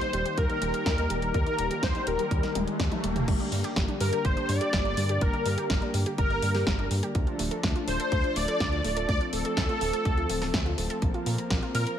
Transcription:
Already playing: D#3 G3 A#3 G4 C5, riser
0.01 D#4, closed hi-hat
0.13 D#1 G3, closed hi-hat
0.25 G4, closed hi-hat
0.37 D#2 G3 A#4, kick, closed hi-hat
0.50 D#4, closed hi-hat
0.62 D#1 G3, closed hi-hat
0.74 G4, closed hi-hat
0.86 D#2 G3, kick, snare, closed hi-hat
0.98 D#4, closed hi-hat
1.10 D#1 G3, closed hi-hat
1.22 G4, closed hi-hat
1.34 D#2 G3 A#4, kick, closed hi-hat
1.46 D#4, closed hi-hat
1.58 D#1 G3, closed hi-hat
1.71 G4, closed hi-hat
1.83 D#2 G3 C5, kick, snare, closed hi-hat
1.95 D#4, closed hi-hat
2.07 D#1 G3 A#4, closed hi-hat
2.19 G4, closed hi-hat
2.31 D#2 G3, kick, closed hi-hat
2.43 D#4, snare, closed hi-hat
2.55 D#1 G3, closed hi-hat, high tom
2.67 G4, closed hi-hat
2.80 D#2 G3, kick, snare, closed hi-hat, mid tom
2.92 D#4, closed hi-hat, mid tom
3.04 D#1 G3, closed hi-hat
3.16 G4, closed hi-hat, mid tom
3.28 G1 D3 G3 A#3 G4, kick, closed hi-hat, crash
3.40 D4, closed hi-hat
3.52 G2 G3, open hi-hat
3.64 G4, closed hi-hat
3.76 G1 G3, kick, snare, closed hi-hat
3.88 D4, closed hi-hat
4.00 G2 G3 A#4, open hi-hat
4.13 G4, closed hi-hat
4.25 G1 G3 C5, kick, closed hi-hat
4.37 D4, closed hi-hat
4.49 G2 G3 D5, open hi-hat
4.61 G4, closed hi-hat
4.73 G1 G3, kick, snare, closed hi-hat
4.85 D4, closed hi-hat
4.97 G2 G3, open hi-hat
5.09 G4, closed hi-hat
5.21 G1 G3 A#4, kick, closed hi-hat
5.34 D4, closed hi-hat
5.46 G2 G3, open hi-hat
5.58 G4, closed hi-hat
5.70 G1 G3, kick, snare, closed hi-hat
5.82 D4, closed hi-hat
5.94 G2 G3, open hi-hat
6.06 G4, closed hi-hat
6.18 G1 G3 A#4, kick, closed hi-hat
6.30 D4, closed hi-hat
6.42 G2 G3, open hi-hat
6.55 G4, snare, open hi-hat
6.67 G1 G3, kick, snare, closed hi-hat
6.79 D4, closed hi-hat
6.91 G2 G3, open hi-hat
7.03 G4, closed hi-hat
7.15 D2 F3 A3 D4 A4, kick, closed hi-hat
7.27 F4, closed hi-hat
7.39 D1 A3, open hi-hat
7.51 A4, closed hi-hat
7.63 D2 A3, kick, snare, closed hi-hat
7.76 F4, closed hi-hat
7.88 D1 A3 C5, open hi-hat
8.00 A4, closed hi-hat
8.12 D2 A3, kick, closed hi-hat
8.24 F4, closed hi-hat
8.36 D1 A3 D5, open hi-hat
8.48 A4, closed hi-hat
8.60 D2 A3, kick, snare, closed hi-hat
8.72 F4, closed hi-hat
8.84 D1 A3, open hi-hat
8.97 A4, closed hi-hat
9.09 D2 A3 C4 D5, kick, closed hi-hat
9.21 F4, closed hi-hat
9.33 D1 A3 A4, open hi-hat
9.45 A4, closed hi-hat
9.57 D2 A3, kick, snare, closed hi-hat
9.69 F4, closed hi-hat
9.81 D1 A3, open hi-hat
9.93 A4, closed hi-hat
10.05 D2 A3, kick, closed hi-hat
10.17 F4, closed hi-hat
10.29 D1 A3, open hi-hat
10.42 A4, snare, open hi-hat
10.54 D2 A3, kick, snare, closed hi-hat
10.66 F4, closed hi-hat
10.78 D1 A3, open hi-hat
10.90 A4, closed hi-hat
11.02 A#1 A#3 A#4, kick, closed hi-hat
11.14 F4, closed hi-hat
11.26 A#2 A#3, open hi-hat
11.38 A#5, closed hi-hat
11.50 A#1 A#3, kick, snare, closed hi-hat
11.63 F4, closed hi-hat
11.75 A#2 A#3 A#4, open hi-hat
11.87 A#5, closed hi-hat

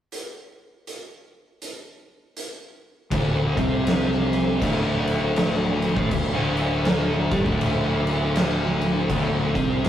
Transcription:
0.12 closed hi-hat
0.87 closed hi-hat
1.62 closed hi-hat
2.37 closed hi-hat
3.11 D1 D2 D3, kick, crash
3.56 C2 C3 C4, kick, crash
3.87 snare, crash
4.12 snare
4.33 crash
4.61 D1 D2 D3, kick, crash
5.07 crash
5.36 snare, crash
5.82 crash
5.95 A1 A2 A3, kick
6.11 D1 D2, kick, crash
6.34 D1 D2 D3
6.57 crash
6.85 snare, crash
7.31 G1 G2 G3, kick, crash
7.45 D1 D2 D3, kick
7.61 crash
8.07 crash
8.36 snare, crash
8.81 crash
9.09 D1 D2 D3, kick, crash
9.54 C2 C3 C4, kick, crash
9.84 crash

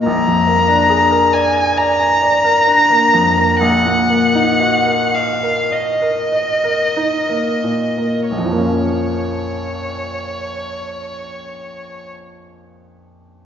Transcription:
0.06 A#1 A#5
0.27 F2
0.47 A#3
0.68 D4
0.89 G#4
1.11 A#4
1.33 D5 G#5
1.54 G#5
1.76 D5 A#5
2.00 G#5
2.22 D5
2.44 A#4
2.67 D4
2.90 A#3
3.13 F2
3.37 A#3
3.61 A#1 F#5
3.85 A#2
4.09 A#3
4.35 D#4
4.60 F#4
4.86 A#4
5.14 D#5 F5
5.43 A#4
5.71 D#5
6.01 A#4
6.32 D#5
6.64 A#4
6.96 D#4
7.29 A#3
7.63 A#2
7.97 A#3
8.30 A#1 C#5
8.38 F2
8.45 F3
8.51 A#3
8.58 C#4
8.64 F4

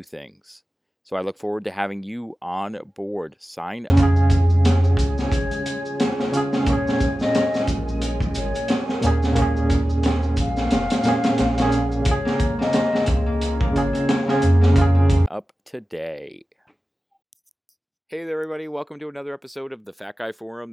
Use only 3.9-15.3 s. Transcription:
Already playing: F2 C#3 G#3 C#4 F4 G#4 C#5 G#5
3.93 C#3 C#4, closed hi-hat, maracas
3.98 F4, kick
4.03 G#4
4.16 maracas
4.30 kick, closed hi-hat, maracas
4.50 maracas
4.65 snare, closed hi-hat, maracas
4.84 maracas
4.97 C#2 C#5, kick, closed hi-hat, maracas
5.18 snare, maracas
5.32 G#1, kick, closed hi-hat, maracas
5.51 closed hi-hat, maracas
5.66 closed hi-hat, maracas
5.85 maracas
6.00 snare, closed hi-hat, maracas
6.20 snare
6.32 C#3 C#4 F4, closed hi-hat, maracas
6.37 G#4
6.53 snare, maracas
6.64 A#2 A#3 A#4, kick, closed hi-hat, maracas
6.68 C#4 C#5
6.73 G#4
6.87 snare, maracas
7.01 kick, closed hi-hat, maracas
7.20 D#5, snare, maracas
7.34 snare, closed hi-hat, maracas
7.54 snare, maracas
7.67 A#1, kick, closed hi-hat, maracas
7.88 maracas
8.02 closed hi-hat, maracas
8.21 kick, maracas
8.35 G#1 C#5, closed hi-hat, maracas
8.55 closed hi-hat, maracas
8.68 snare, closed hi-hat, maracas
8.89 snare
9.02 D#2 A#2 A#3 C#4, closed hi-hat, maracas
9.07 G#4
9.22 snare, maracas
9.33 A#2 A#3, closed hi-hat, maracas
9.37 C#4, kick
9.42 G#4
9.56 maracas
9.70 kick, closed hi-hat, maracas
9.89 maracas
10.03 snare, closed hi-hat, maracas
10.23 maracas
10.37 A#1 F5, kick, closed hi-hat, maracas
10.57 snare, maracas
10.71 F1, snare, closed hi-hat, maracas
10.90 snare, closed hi-hat, maracas
11.04 A#2 A#3 C#4, snare, closed hi-hat, maracas
11.08 G#4
11.24 snare, closed hi-hat, maracas
11.38 A#1, snare, closed hi-hat, maracas
11.57 A#2 A#3 C#4, snare, closed hi-hat, maracas
11.62 G#4
11.72 closed hi-hat, maracas
11.92 maracas
12.02 C#3 C#4 F4 G#4 C#5 F5 C6, closed hi-hat
12.06 F4 C#5, kick
12.11 G#4
12.25 A#3, snare
12.40 kick, closed hi-hat
12.59 A#3 D#5, snare
12.73 snare, closed hi-hat
12.93 C4, snare
13.06 C#2, kick, closed hi-hat
13.26 A#3
13.42 closed hi-hat
13.60 A#3, kick
13.73 G#1 C#3 F4 C#5, closed hi-hat
13.78 G#4
13.93 C4, closed hi-hat
14.09 snare, closed hi-hat
14.26 C#3 A#3 F4, snare
14.31 G#4
14.42 F2, closed hi-hat
14.61 A#3, snare
14.72 C#3 C#5
14.76 F4, kick, closed hi-hat
14.81 G#4
14.95 C4
15.10 kick, closed hi-hat

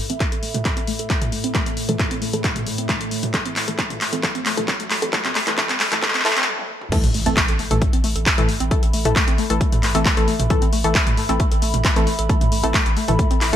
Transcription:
Already playing: A2 A4 E5 B5, riser
0.10 E3 A3 C4 A4, closed hi-hat
0.20 A3, kick, clap, closed hi-hat
0.32 A4, closed hi-hat
0.43 A3, open hi-hat
0.54 E3 A3 A4, closed hi-hat, mid tom
0.65 A3, kick, clap, closed hi-hat
0.77 C4, closed hi-hat
0.87 A3, open hi-hat
0.99 A4, closed hi-hat
1.10 A3, kick, clap, closed hi-hat
1.22 E3 A3 A4, closed hi-hat, mid tom
1.32 A3, open hi-hat
1.44 C4, closed hi-hat
1.55 E3 A3 A4, kick, clap, closed hi-hat
1.66 A4, closed hi-hat
1.77 A3, open hi-hat
1.89 E3 A3 A4, closed hi-hat, mid tom
1.99 A3, kick, clap, closed hi-hat
2.11 C4, closed hi-hat
2.22 A3, open hi-hat
2.33 E3 A3 A4, closed hi-hat
2.44 A3, kick, clap, closed hi-hat
2.56 A3, closed hi-hat, mid tom
2.67 A3, open hi-hat
2.78 C4, closed hi-hat
2.89 A3, kick, clap, closed hi-hat
3.01 A4, closed hi-hat
3.11 A3, open hi-hat
3.23 A3, closed hi-hat, mid tom
3.34 E3 A3 A4, kick, clap, closed hi-hat
3.46 C4, closed hi-hat
3.56 A3, clap, open hi-hat
3.68 E3 A3 A4, closed hi-hat
3.79 A3, kick, clap, closed hi-hat
3.90 A3, closed hi-hat, mid tom
4.01 A3, clap, open hi-hat
4.13 E3 A3 C4 A4, closed hi-hat
4.23 E3 A3 A4, kick, clap, closed hi-hat
4.35 C4, closed hi-hat
4.46 A3, clap, open hi-hat
4.57 E3 A3 A4, closed hi-hat, mid tom
4.68 A3, kick, clap, closed hi-hat
4.80 A3, closed hi-hat
4.91 A3, clap, open hi-hat
5.02 E3 A3 C4 A4, closed hi-hat
5.13 E3 A3 A4, kick, clap, closed hi-hat
5.25 C4, clap, closed hi-hat, mid tom
5.35 A3, clap, open hi-hat
5.47 E3 A3 A4, clap, closed hi-hat
5.58 E3 A3 A4, kick, clap, closed hi-hat
5.69 C4, clap, closed hi-hat
5.80 A3, clap, open hi-hat
5.92 E3 A3 A4, clap, closed hi-hat, mid tom
6.02 E3 A3 A4, kick, clap, closed hi-hat
6.08 clap
6.14 C4, clap, closed hi-hat
6.20 clap
6.25 E3 A3 A4, clap, open hi-hat
6.31 clap
6.37 C4, clap, closed hi-hat
6.42 clap
6.47 high tom
6.59 high tom
6.81 mid tom
6.92 E3 A3 A4, kick, closed hi-hat, crash, impact
7.04 A1 A3, closed hi-hat, mid tom
7.14 A1 A3, open hi-hat
7.26 A1 E3 A3 C4 A4, closed hi-hat
7.37 A3, kick, clap, closed hi-hat
7.48 A1 A4, closed hi-hat
7.59 A3, open hi-hat
7.64 E5
7.71 A1 E3 A3 A4, closed hi-hat, mid tom
7.82 A3 B5, kick, closed hi-hat
7.93 A1 C4, closed hi-hat
8.04 A1 A3, open hi-hat
8.16 A1 A4, closed hi-hat
8.26 A3, kick, clap, closed hi-hat
8.38 A1 E3 A3 A4, closed hi-hat, mid tom
8.49 A3, open hi-hat
8.60 A1 C4, closed hi-hat
8.71 E3 A3 A4, kick, closed hi-hat
8.83 A1 A4, closed hi-hat
8.93 A1 A3, open hi-hat
9.05 A1 E3 A3 A4, closed hi-hat, mid tom
9.16 A3, kick, clap, closed hi-hat
9.28 A1 C4, closed hi-hat
9.38 A3, open hi-hat
9.50 A1 E3 A3 A4, closed hi-hat
9.61 A3, kick, closed hi-hat
9.72 A1 A3, closed hi-hat, mid tom
9.83 A1 A3, clap, open hi-hat
9.95 A1 E3 A3 C4 A4, closed hi-hat
10.05 A3, kick, clap, closed hi-hat
10.17 A1 E3 A3 A4, closed hi-hat
10.28 A3, open hi-hat
10.40 A1 A3, closed hi-hat, mid tom
10.50 E3 A3 A4, kick, closed hi-hat
10.62 A1 C4, closed hi-hat
10.73 A1 A3, open hi-hat
10.84 A1 E3 A3 A4, closed hi-hat
10.95 A3, kick, clap, closed hi-hat
11.07 A1 A3, closed hi-hat, mid tom
11.17 A3, open hi-hat
11.29 A1 E3 A3 C4 A4, closed hi-hat
11.40 A3, kick, closed hi-hat
11.52 A1 A4, closed hi-hat
11.62 A1 A3, open hi-hat
11.74 A1 A3, closed hi-hat, mid tom
11.85 A3, kick, clap, closed hi-hat
11.96 A1 E3 A3 C4 A4, closed hi-hat
12.07 A3, open hi-hat
12.19 A1 A4, closed hi-hat
12.29 E3 A3 A4, kick, closed hi-hat
12.41 A1 A3, closed hi-hat, mid tom
12.52 A1 A3, open hi-hat
12.63 A1 E3 A3 C4 A4, closed hi-hat
12.74 A3, kick, clap, closed hi-hat
12.86 A1 A4, closed hi-hat
12.97 A3, open hi-hat
13.08 A1 E3 A3 A4, closed hi-hat, mid tom
13.19 A3, kick, closed hi-hat
13.31 A1 C4, closed hi-hat
13.41 A1 E4, clap, open hi-hat

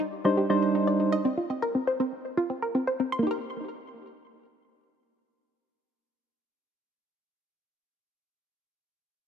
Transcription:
0.00 D#4
0.25 G3 D4 D#4 C5
0.37 G4
0.50 G3 D4 D#4 C5
0.62 C5
0.75 D#4
0.87 D5
1.00 D#4
1.12 D#5
1.25 C4
1.37 F4
1.50 C4
1.62 A#4
1.75 C4
1.87 C5
2.00 C4
2.37 F4
2.50 C4
2.62 A#4
2.75 C4
2.87 C5
3.00 C4
3.12 C6
3.19 A#3
3.23 D#4 G4
3.31 A#4

